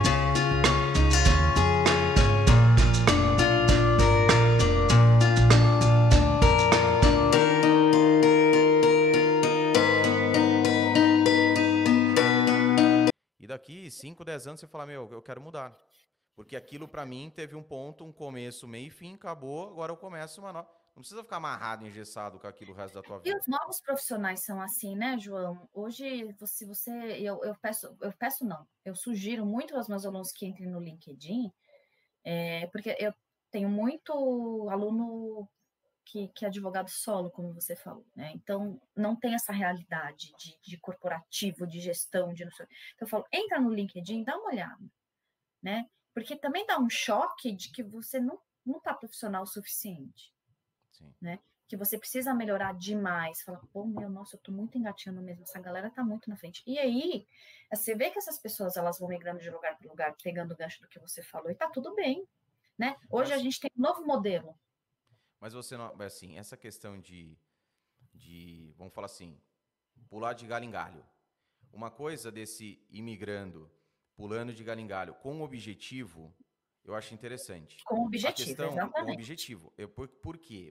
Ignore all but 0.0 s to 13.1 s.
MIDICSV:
0, 0, Header, 1, 4, 480
1, 0, Start_track
1, 0, Tempo, 606061
1, 40, Time_signature, 4, 2, 24, 8
1, 10378, End_track
2, 0, Start_track
2, 0, Title_t, "Steel-string acoustic guitar"
2, 0, Program_c, 0, 25
2, 0, Note_on_c, 0, 61, 54
2, 0, Note_on_c, 0, 65, 57
2, 0, Note_on_c, 0, 68, 61
2, 44, Note_on_c, 0, 49, 76
2, 275, Note_off_c, 0, 65, 0
2, 278, Note_on_c, 0, 65, 55
2, 510, Note_off_c, 0, 61, 0
2, 520, Note_on_c, 0, 61, 57
2, 757, Note_off_c, 0, 65, 0
2, 760, Note_on_c, 0, 63, 52
2, 895, Note_off_c, 0, 63, 0
2, 895, Note_on_c, 0, 65, 40
2, 988, Note_off_c, 0, 61, 0
2, 997, Note_on_c, 0, 61, 56
2, 1232, Note_off_c, 0, 68, 0
2, 1242, Note_on_c, 0, 68, 57
2, 1473, Note_off_c, 0, 65, 0
2, 1482, Note_on_c, 0, 65, 55
2, 1707, Note_off_c, 0, 61, 0
2, 1716, Note_on_c, 0, 61, 58
2, 1960, Note_on_c, 0, 46, 74
2, 1964, Note_off_c, 0, 49, 0
2, 2012, Note_off_c, 0, 61, 0
2, 2015, Note_off_c, 0, 68, 0
2, 2199, Note_off_c, 0, 65, 0
2, 2202, Note_on_c, 0, 65, 57
2, 2442, Note_on_c, 0, 62, 56
2, 2681, Note_off_c, 0, 65, 0
2, 2684, Note_on_c, 0, 65, 58
2, 2912, Note_off_c, 0, 62, 0
2, 2921, Note_on_c, 0, 62, 57
2, 3163, Note_on_c, 0, 70, 59
2, 3398, Note_off_c, 0, 65, 0
2, 3401, Note_on_c, 0, 65, 59
2, 3637, Note_off_c, 0, 62, 0
2, 3646, Note_on_c, 0, 62, 60
2, 3871, Note_off_c, 0, 46, 0
2, 3880, Note_on_c, 0, 46, 74
2, 4122, Note_off_c, 0, 65, 0
2, 4125, Note_on_c, 0, 65, 52
2, 4350, Note_off_c, 0, 62, 0
2, 4360, Note_on_c, 0, 62, 58
2, 4598, Note_off_c, 0, 65, 0
2, 4601, Note_on_c, 0, 65, 55
2, 4832, Note_off_c, 0, 62, 0
2, 4842, Note_on_c, 0, 62, 59
2, 5081, Note_off_c, 0, 70, 0
2, 5084, Note_on_c, 0, 70, 61
2, 5323, Note_off_c, 0, 65, 0
2, 5326, Note_on_c, 0, 65, 60
2, 5557, Note_off_c, 0, 62, 0
2, 5567, Note_on_c, 0, 62, 55
2, 5801, Note_off_c, 0, 46, 0
2, 5801, Note_on_c, 0, 51, 78
2, 5804, Note_off_c, 0, 70, 0
2, 5807, Note_on_c, 0, 70, 69
2, 5857, Note_off_c, 0, 62, 0
2, 6041, Note_on_c, 0, 63, 56
2, 6064, Note_off_c, 0, 65, 0
2, 6278, Note_on_c, 0, 65, 65
2, 6506, Note_off_c, 0, 70, 0
2, 6515, Note_on_c, 0, 70, 70
2, 6746, Note_off_c, 0, 65, 0
2, 6756, Note_on_c, 0, 65, 60
2, 6982, Note_off_c, 0, 70, 0
2, 6991, Note_on_c, 0, 70, 67
2, 7226, Note_off_c, 0, 65, 0
2, 7235, Note_on_c, 0, 65, 59
2, 7466, Note_off_c, 0, 63, 0
2, 7469, Note_on_c, 0, 63, 67
2, 7715, Note_off_c, 0, 70, 0
2, 7718, Note_on_c, 0, 44, 79
2, 7721, Note_on_c, 0, 71, 69
2, 7770, Note_off_c, 0, 65, 0
2, 7947, Note_off_c, 0, 63, 0
2, 7950, Note_on_c, 0, 59, 57
2, 8190, Note_on_c, 0, 63, 64
2, 8428, Note_off_c, 0, 71, 0
2, 8431, Note_on_c, 0, 71, 70
2, 8573, Note_off_c, 0, 51, 0
2, 8671, Note_off_c, 0, 63, 0
2, 8674, Note_on_c, 0, 63, 59
2, 8912, Note_off_c, 0, 71, 0
2, 8916, Note_on_c, 0, 71, 67
2, 9149, Note_off_c, 0, 63, 0
2, 9152, Note_on_c, 0, 63, 66
2, 9387, Note_off_c, 0, 59, 0
2, 9390, Note_on_c, 0, 59, 62
2, 9631, Note_off_c, 0, 44, 0
2, 9634, Note_on_c, 0, 47, 86
2, 9636, Note_off_c, 0, 71, 0
2, 9639, Note_on_c, 0, 71, 67
2, 9875, Note_off_c, 0, 59, 0
2, 9878, Note_on_c, 0, 59, 61
2, 10114, Note_off_c, 0, 63, 0
2, 10118, Note_on_c, 0, 63, 67
2, 10343, Note_off_c, 0, 71, 0
2, 10353, Note_on_c, 0, 71, 69
2, 10378, Note_off_c, 0, 47, 0
2, 10378, Note_off_c, 0, 59, 0
2, 10378, Note_off_c, 0, 63, 0
2, 10378, Note_off_c, 0, 71, 0
2, 10378, End_track
3, 0, Start_track
3, 0, Title_t, "Upright bass"
3, 0, Program_c, 1, 32
3, 35, Note_on_c, 1, 37, 86
3, 234, Note_off_c, 1, 37, 0
3, 405, Note_on_c, 1, 37, 73
3, 605, Note_off_c, 1, 37, 0
3, 754, Note_on_c, 1, 37, 96
3, 953, Note_off_c, 1, 37, 0
3, 998, Note_on_c, 1, 39, 88
3, 1196, Note_off_c, 1, 39, 0
3, 1236, Note_on_c, 1, 41, 90
3, 1632, Note_off_c, 1, 41, 0
3, 1715, Note_on_c, 1, 32, 68
3, 1914, Note_off_c, 1, 32, 0
3, 1959, Note_on_c, 1, 34, 90
3, 2157, Note_off_c, 1, 34, 0
3, 2195, Note_on_c, 1, 34, 81
3, 2395, Note_off_c, 1, 34, 0
3, 2442, Note_on_c, 1, 29, 70
3, 2639, Note_off_c, 1, 29, 0
3, 2676, Note_on_c, 1, 35, 77
3, 2875, Note_off_c, 1, 35, 0
3, 2920, Note_on_c, 1, 34, 86
3, 3157, Note_off_c, 1, 34, 0
3, 3157, Note_on_c, 1, 32, 78
3, 3356, Note_off_c, 1, 32, 0
3, 3398, Note_on_c, 1, 34, 84
3, 3597, Note_off_c, 1, 34, 0
3, 3635, Note_on_c, 1, 29, 76
3, 3835, Note_off_c, 1, 29, 0
3, 3879, Note_on_c, 1, 34, 91
3, 4078, Note_off_c, 1, 34, 0
3, 4255, Note_on_c, 1, 34, 87
3, 4452, Note_off_c, 1, 34, 0
3, 4601, Note_on_c, 1, 34, 80
3, 4799, Note_off_c, 1, 34, 0
3, 4844, Note_on_c, 1, 38, 90
3, 5040, Note_off_c, 1, 38, 0
3, 5083, Note_on_c, 1, 41, 85
3, 5476, Note_off_c, 1, 41, 0
3, 5564, Note_on_c, 1, 38, 75
3, 5760, Note_off_c, 1, 38, 0
3, 10378, End_track
4, 0, Start_track
4, 0, Title_t, "Drums"
4, 34, Note_on_c, 9, 82, 70
4, 114, Note_off_c, 9, 82, 0
4, 281, Note_on_c, 9, 82, 45
4, 360, Note_off_c, 9, 82, 0
4, 507, Note_on_c, 9, 37, 98
4, 511, Note_on_c, 9, 82, 65
4, 586, Note_off_c, 9, 37, 0
4, 591, Note_off_c, 9, 82, 0
4, 750, Note_on_c, 9, 82, 48
4, 830, Note_off_c, 9, 82, 0
4, 877, Note_on_c, 9, 82, 46
4, 956, Note_off_c, 9, 82, 0
4, 990, Note_on_c, 9, 82, 71
4, 997, Note_on_c, 9, 36, 80
4, 1069, Note_off_c, 9, 82, 0
4, 1076, Note_off_c, 9, 36, 0
4, 1234, Note_on_c, 9, 82, 45
4, 1314, Note_off_c, 9, 82, 0
4, 1472, Note_on_c, 9, 37, 94
4, 1473, Note_on_c, 9, 82, 52
4, 1552, Note_off_c, 9, 37, 0
4, 1552, Note_off_c, 9, 82, 0
4, 1715, Note_on_c, 9, 36, 85
4, 1715, Note_on_c, 9, 82, 49
4, 1794, Note_off_c, 9, 36, 0
4, 1794, Note_off_c, 9, 82, 0
4, 1957, Note_on_c, 9, 82, 70
4, 1958, Note_on_c, 9, 36, 103
4, 2036, Note_off_c, 9, 82, 0
4, 2037, Note_off_c, 9, 36, 0
4, 2196, Note_on_c, 9, 36, 92
4, 2202, Note_on_c, 9, 82, 48
4, 2276, Note_off_c, 9, 36, 0
4, 2281, Note_off_c, 9, 82, 0
4, 2327, Note_on_c, 9, 82, 52
4, 2406, Note_off_c, 9, 82, 0
4, 2435, Note_on_c, 9, 37, 109
4, 2440, Note_on_c, 9, 82, 61
4, 2514, Note_off_c, 9, 37, 0
4, 2519, Note_off_c, 9, 82, 0
4, 2681, Note_on_c, 9, 82, 45
4, 2760, Note_off_c, 9, 82, 0
4, 2917, Note_on_c, 9, 82, 77
4, 2921, Note_on_c, 9, 36, 87
4, 2996, Note_off_c, 9, 82, 0
4, 3000, Note_off_c, 9, 36, 0
4, 3158, Note_on_c, 9, 36, 73
4, 3160, Note_on_c, 9, 82, 45
4, 3238, Note_off_c, 9, 36, 0
4, 3239, Note_off_c, 9, 82, 0
4, 3398, Note_on_c, 9, 37, 103
4, 3399, Note_on_c, 9, 82, 54
4, 3478, Note_off_c, 9, 37, 0
4, 3478, Note_off_c, 9, 82, 0
4, 3639, Note_on_c, 9, 82, 54
4, 3718, Note_off_c, 9, 82, 0
4, 3875, Note_on_c, 9, 82, 75
4, 3954, Note_off_c, 9, 82, 0
4, 4124, Note_on_c, 9, 82, 48
4, 4203, Note_off_c, 9, 82, 0
4, 4248, Note_on_c, 9, 82, 51
4, 4327, Note_off_c, 9, 82, 0
4, 4359, Note_on_c, 9, 37, 97
4, 4364, Note_on_c, 9, 82, 62
4, 4439, Note_off_c, 9, 37, 0
4, 4444, Note_off_c, 9, 82, 0
4, 4604, Note_on_c, 9, 82, 47
4, 4684, Note_off_c, 9, 82, 0
4, 4841, Note_on_c, 9, 82, 74
4, 4846, Note_on_c, 9, 36, 88
4, 4920, Note_off_c, 9, 82, 0
4, 4925, Note_off_c, 9, 36, 0
4, 5083, Note_on_c, 9, 36, 84
4, 5085, Note_on_c, 9, 82, 44
4, 5162, Note_off_c, 9, 36, 0
4, 5164, Note_off_c, 9, 82, 0
4, 5216, Note_on_c, 9, 82, 48
4, 5295, Note_off_c, 9, 82, 0
4, 5322, Note_on_c, 9, 37, 103
4, 5323, Note_on_c, 9, 82, 56
4, 5401, Note_off_c, 9, 37, 0
4, 5402, Note_off_c, 9, 82, 0
4, 5563, Note_on_c, 9, 36, 87
4, 5563, Note_on_c, 9, 82, 49
4, 5643, Note_off_c, 9, 36, 0
4, 5643, Note_off_c, 9, 82, 0
4, 10378, End_track
0, 0, End_of_file